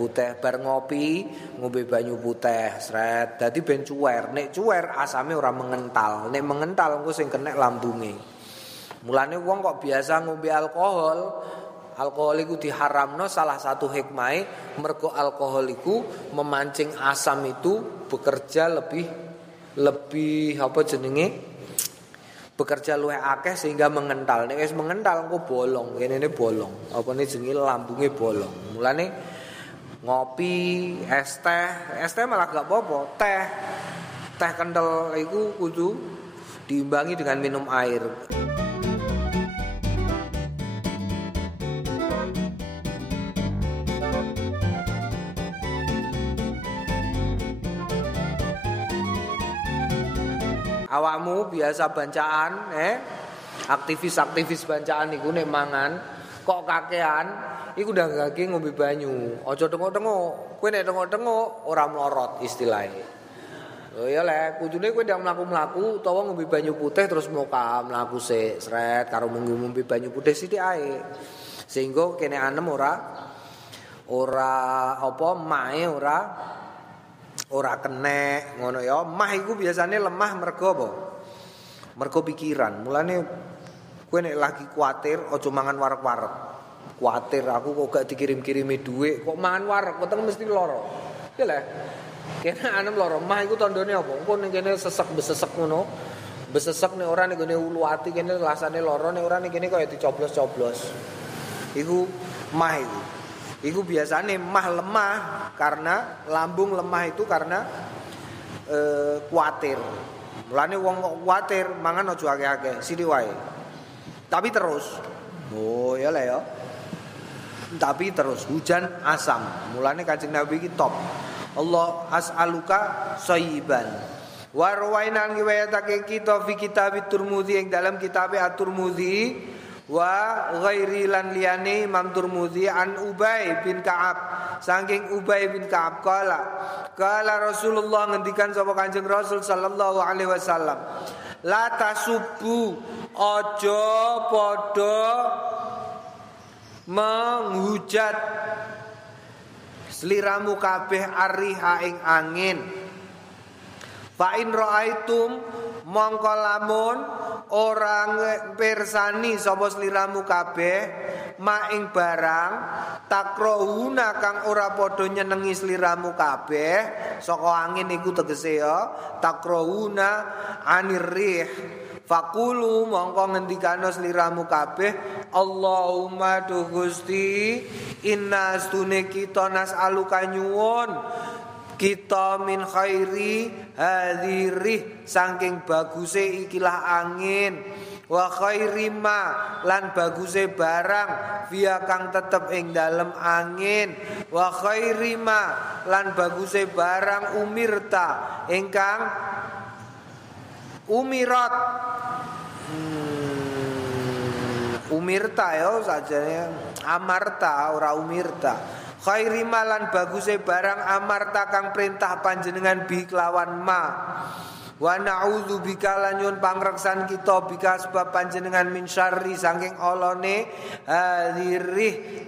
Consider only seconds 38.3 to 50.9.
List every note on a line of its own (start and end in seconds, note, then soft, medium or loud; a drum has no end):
38.31 38.56 D2 medium
38.31 38.42 D3 medium
38.31 38.42 A3 medium
38.31 38.42 C4 loud
38.31 38.42 F#4 medium
38.31 38.42 A4 medium
38.31 38.46 A4 medium
38.47 38.57 D5 medium
38.56 38.81 B1 medium
38.56 38.75 B2 medium
38.56 38.75 F#3 medium
38.56 38.76 A3 medium
38.56 38.76 D#4 medium
38.56 38.76 F#4 medium
38.56 38.71 D#5 medium
38.73 38.83 F#4 medium
38.81 39.06 A1 medium
38.81 38.93 B2 medium
38.81 38.93 F#3 loud
38.81 38.93 A3 loud
38.81 38.93 D#4 medium
38.81 38.93 F#4 loud
38.81 38.97 A4 medium
38.97 39.07 A3 medium
38.97 39.08 D#4 medium
38.97 39.07 F#4 medium
38.97 39.08 C5 medium
39.07 39.31 C2 medium
39.07 39.26 B2 medium
39.07 39.26 F#3 medium
39.07 39.26 A3 medium
39.07 39.26 D#4 medium
39.07 39.26 F#4 medium
39.07 39.16 B4 medium
39.17 39.24 D#5 medium
39.25 39.33 F#5 medium
39.32 39.46 B1 medium
39.32 39.43 B2 medium
39.32 39.43 F#3 medium
39.32 39.43 A3 medium
39.32 39.43 D#4 medium
39.32 39.43 F#4 medium
39.32 39.46 A5 medium
39.47 39.70 F#5 medium
39.47 muted upright bass stroke soft
39.58 39.82 E1 medium
39.58 39.76 E3 medium
39.58 39.76 B3 medium
39.58 39.77 D4 medium
39.58 39.77 G4 medium
39.83 40.07 G1 medium
39.83 39.93 E3 medium
39.83 39.94 B3 medium
39.83 39.94 D4 loud
39.83 39.94 G4 loud
39.96 40.07 B3 medium
39.96 40.08 D4 soft
39.96 40.08 F#4 medium
39.96 40.08 G4 medium
39.96 40.07 F#5 medium
40.08 40.32 B1 medium
40.08 40.26 E3 medium
40.08 40.26 B3 medium
40.08 40.27 D4 medium
40.08 40.22 E4 medium
40.08 40.22 G4 medium
40.08 40.27 G4 medium
40.08 40.22 B4 medium
40.08 40.22 E5 medium
40.33 40.57 D2 medium
40.33 40.44 E3 medium
40.33 40.44 B3 medium
40.33 40.44 D4 medium
40.33 40.44 G4 medium
40.59 40.83 A2 medium
40.59 40.77 E3 medium
40.59 40.77 G3 medium
40.59 40.77 C#4 medium
40.59 40.77 E4 medium
40.59 40.77 A4 medium
40.84 41.08 G2 medium
40.84 40.94 E3 medium
40.84 40.94 G3 medium
40.84 40.95 C#4 loud
40.84 40.95 E4 loud
40.84 40.95 A4 loud
41.00 41.09 C#4 soft
41.00 41.09 E4 medium
41.09 41.33 F#2 medium
41.09 41.27 E3 medium
41.09 41.27 G3 medium
41.09 41.28 C#4 medium
41.09 41.28 E4 medium
41.09 41.28 A4 medium
41.35 41.59 E2 medium
41.35 41.45 E3 medium
41.35 41.45 G3 medium
41.35 41.45 C#4 medium
41.35 41.45 E4 medium
41.35 41.45 A4 medium
41.60 41.84 D2 medium
41.60 41.78 D3 medium
41.60 41.78 A3 medium
41.60 41.78 C4 medium
41.60 41.78 F#4 medium
41.60 41.78 A4 medium
41.84 41.98 A1 medium
41.84 41.95 D3 medium
41.84 41.95 A3 loud
41.84 41.95 C4 loud
41.84 41.95 F#4 loud
41.84 41.96 A4 loud
41.98 42.10 C4 soft
41.98 42.09 E4 medium
41.98 42.10 F#4 medium
41.98 42.09 A4 medium
41.98 42.09 E5 medium
41.98 muted upright bass stroke soft
42.08 42.34 B1 medium
42.08 42.28 B2 medium
42.08 42.28 F#3 medium
42.08 42.28 A3 medium
42.08 42.24 D#4 medium
42.08 42.28 D#4 medium
42.08 42.28 F#4 medium
42.08 42.23 B4 medium
42.08 42.23 C5 medium
42.08 42.23 D#5 medium
42.34 42.58 D#2 loud
42.34 42.45 B2 medium
42.34 42.45 F#3 medium
42.34 42.45 A3 medium
42.34 42.46 D#4 medium
42.34 42.46 F#4 loud
42.59 42.84 E2 medium
42.59 42.78 E3 medium
42.59 42.78 B3 medium
42.59 42.78 D4 medium
42.59 42.78 G4 medium
42.85 43.09 B1 medium
42.85 42.95 E3 loud
42.85 42.95 B3 loud
42.85 42.96 D4 loud
42.85 42.96 G4 loud
42.99 43.11 B3 soft
42.99 43.10 D4 medium
42.99 43.10 G4 medium
43.10 43.24 A1 medium
43.10 43.28 E3 medium
43.10 43.29 G3 medium
43.10 43.29 C#4 medium
43.10 43.29 E4 medium
43.10 43.29 A4 medium
43.25 muted upright bass stroke soft
43.36 43.60 G1 loud
43.36 43.46 E3 medium
43.36 43.46 G3 medium
43.36 43.46 C#4 medium
43.36 43.46 E4 medium
43.36 43.47 A4 medium
43.61 43.85 D2 medium
43.61 43.79 D3 medium
43.61 43.79 A3 medium
43.61 43.80 C4 medium
43.61 43.80 F#4 medium
43.61 43.80 A4 medium
43.86 44.10 C2 medium
43.86 43.97 D3 medium
43.86 43.97 A3 medium
43.86 43.97 C4 medium
43.86 43.97 F#4 loud
43.86 43.97 A4 loud
44.01 44.12 C4 soft
44.01 44.11 F#4 soft
44.01 44.11 A4 medium
44.01 44.10 D5 medium
44.01 44.09 F#5 medium
44.01 44.11 A5 medium
44.11 44.36 E2 medium
44.11 44.30 D3 medium
44.11 44.30 A3 medium
44.11 44.30 C4 medium
44.11 44.20 F#4 medium
44.11 44.30 F#4 medium
44.11 44.30 A4 medium
44.11 44.20 C5 medium
44.11 44.20 D5 medium
44.11 44.20 F#5 medium
44.36 44.61 F#2 medium
44.36 44.46 D3 medium
44.36 44.47 A3 medium
44.36 44.47 C4 medium
44.36 44.47 F#4 medium
44.36 44.47 A4 medium
44.52 44.62 D5 medium
44.61 44.75 G2 medium
44.61 44.79 D3 medium
44.61 44.79 F3 medium
44.61 44.80 B3 medium
44.61 44.80 D4 medium
44.61 44.80 G4 medium
44.61 44.75 G5 medium
44.74 45.08 F5 medium
44.74 muted upright bass stroke soft
44.86 45.10 A2 medium
44.86 44.97 D3 medium
44.86 44.97 F3 medium
44.86 44.97 B3 medium
44.86 44.97 D4 loud
44.86 44.97 G4 loud
45.01 45.11 B3 soft
45.01 45.11 D4 medium
45.01 45.11 G4 medium
45.11 45.36 F2 medium
45.11 45.29 D3 medium
45.11 45.30 F3 medium
45.11 45.30 B3 medium
45.11 45.30 D4 medium
45.11 45.30 G4 medium
45.36 45.61 E2 loud
45.36 45.47 D3 medium
45.36 45.47 F3 medium
45.36 45.47 B3 medium
45.36 45.47 D4 medium
45.36 45.48 G4 medium
45.52 45.62 G5 medium
45.62 45.86 D2 medium
45.62 45.80 D3 medium
45.62 45.80 A3 medium
45.62 45.80 C4 medium
45.62 45.80 F#4 medium
45.62 45.81 A4 medium
45.62 45.76 B5 loud
45.77 46.10 A5 medium
45.87 46.11 B1 medium
45.87 45.98 D3 medium
45.87 45.98 A3 medium
45.87 45.98 C4 medium
45.87 45.98 F#4 medium
45.87 45.98 A4 loud
46.02 46.12 C4 soft
46.02 46.12 F#4 medium
46.02 46.12 A4 medium
46.12 46.37 C2 medium
46.12 46.30 D3 medium
46.12 46.31 A3 medium
46.12 46.31 C4 medium
46.12 46.31 F#4 medium
46.12 46.31 A4 medium
46.37 46.62 B1 medium
46.37 46.48 D3 medium
46.37 46.48 A3 medium
46.37 46.48 C4 medium
46.37 46.48 F#4 medium
46.37 46.48 A4 medium
46.51 46.62 F#5 medium
46.62 46.76 A1 medium
46.62 46.81 E3 medium
46.62 46.81 G3 medium
46.62 46.82 C4 medium
46.62 46.82 E4 medium
46.62 46.82 A4 medium
46.62 46.76 B5 medium
46.76 47.10 A5 medium
46.76 muted upright bass stroke soft
46.87 47.12 G1 medium
46.87 46.98 E3 medium
46.87 46.98 G3 medium
46.87 46.98 C4 loud
46.87 46.98 E4 medium
46.87 46.98 A4 loud
47.02 47.13 C4 soft
47.02 47.13 E4 medium
47.02 47.13 A4 medium
47.12 47.37 F#1 medium
47.12 47.31 D3 medium
47.12 47.31 A3 medium
47.12 47.32 C4 medium
47.12 47.32 F#4 medium
47.12 47.32 A4 medium
47.37 47.62 A1 medium
47.37 47.49 D3 medium
47.37 47.49 A3 medium
47.37 47.49 C4 medium
47.37 47.49 F#4 medium
47.37 47.49 A4 medium
47.62 47.87 B1 medium
47.62 47.82 D3 medium
47.62 47.82 F3 medium
47.62 47.82 B3 medium
47.62 47.82 D4 medium
47.62 47.82 G4 medium
47.78 47.88 F4 medium
47.89 48.13 C2 medium
47.89 47.99 D3 medium
47.89 47.99 F3 medium
47.89 47.99 B3 medium
47.89 47.99 D4 loud
47.89 47.99 G4 loud
47.89 48.03 A4 medium
48.03 48.13 B3 soft
48.03 48.14 D4 medium
48.03 48.13 G4 medium
48.03 48.14 D5 medium
48.13 48.38 D2 medium
48.13 48.32 D3 medium
48.13 48.32 F3 medium
48.13 48.32 B3 medium
48.13 48.32 D4 medium
48.13 48.33 G4 medium
48.13 48.22 E5 medium
48.23 48.31 F5 medium
48.32 48.39 E5 medium
48.39 48.52 B2 medium
48.39 48.49 D3 medium
48.39 48.49 F3 medium
48.39 48.49 B3 medium
48.39 48.49 D4 medium
48.39 48.49 G4 loud
48.39 48.54 D5 medium
48.54 48.64 G5 medium
48.54 muted upright bass stroke soft
48.64 48.88 G#2 medium
48.64 48.82 D3 medium
48.64 48.82 G#3 medium
48.64 48.82 B3 medium
48.64 48.82 F4 medium
48.64 48.82 G#4 medium
48.64 48.78 G#5 medium
48.78 48.88 G5 medium
48.89 49.13 G2 medium
48.89 48.99 D3 medium
48.89 49.00 G#3 loud
48.89 49.00 B3 loud
48.89 49.00 F4 loud
48.89 49.00 G#4 loud
48.89 49.03 A#5 medium
49.03 49.14 B3 soft
49.03 49.14 F4 medium
49.03 49.14 G#4 medium
49.03 49.14 C#6 loud
49.12 49.38 F2 medium
49.12 49.32 D3 medium
49.12 49.33 G#3 medium
49.12 49.33 B3 medium
49.12 49.33 F4 medium
49.12 49.33 G#4 medium
49.12 49.27 B5 medium
49.29 49.39 C#6 loud
49.38 49.63 E2 medium
49.38 49.50 D3 medium
49.38 49.50 G#3 medium
49.38 49.50 B3 medium
49.38 49.50 F4 medium
49.38 49.50 G#4 loud
49.38 49.53 A#5 medium
49.52 49.63 G#5 medium
49.63 49.88 D2 medium
49.63 49.83 D3 medium
49.63 49.83 A3 medium
49.63 49.83 C4 medium
49.63 49.83 F#4 medium
49.63 49.83 A4 medium
49.63 49.78 A5 loud
49.78 49.89 G5 medium
49.89 50.13 C2 medium
49.89 50.00 D3 medium
49.89 50.00 A3 loud
49.89 50.00 C4 medium
49.89 50.00 F#4 loud
49.89 50.00 A4 loud
49.89 50.03 F#5 medium
50.03 50.14 C4 soft
50.03 50.15 F#4 medium
50.03 50.14 A4 medium
50.03 50.14 E5 medium
50.14 50.38 B1 medium
50.14 50.33 D3 medium
50.14 50.33 A3 medium
50.14 50.33 C4 medium
50.14 50.33 F#4 medium
50.14 50.33 A4 medium
50.14 50.30 F#5 medium
50.29 50.40 G5 medium
50.39 50.64 A1 loud
50.39 50.50 D3 medium
50.39 50.50 A3 medium
50.39 50.51 C4 medium
50.39 50.51 F#4 medium
50.39 50.50 A4 medium
50.39 50.54 E5 medium
50.54 50.86 D#5 medium
50.64 50.78 B1 medium
50.64 50.83 B2 medium
50.64 50.83 F#3 medium
50.64 50.83 A3 medium
50.64 50.83 D#4 medium
50.64 50.83 F#4 medium
50.79 muted upright bass stroke soft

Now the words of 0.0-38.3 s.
putih, bar ngopi ngombe banyu putih, sret. Dadi ben cuwer. Nek cuwer asame ora mengental. Nek mengental engko sing kena lambunge. Mulane wong kok biasa ngombe alkohol, alkohol itu diharamno salah satu hikmah mergo alkohol itu memancing asam itu bekerja lebih lebih apa jenenge bekerja luwih akeh sehingga mengental. Nek wis mengental engko bolong, kene bolong. Apa ne jenenge lambunge bolong. Mulane ngopi, es teh, es teh malah gak apa-apa. Teh teh kental iku kudu diimbangi dengan minum air.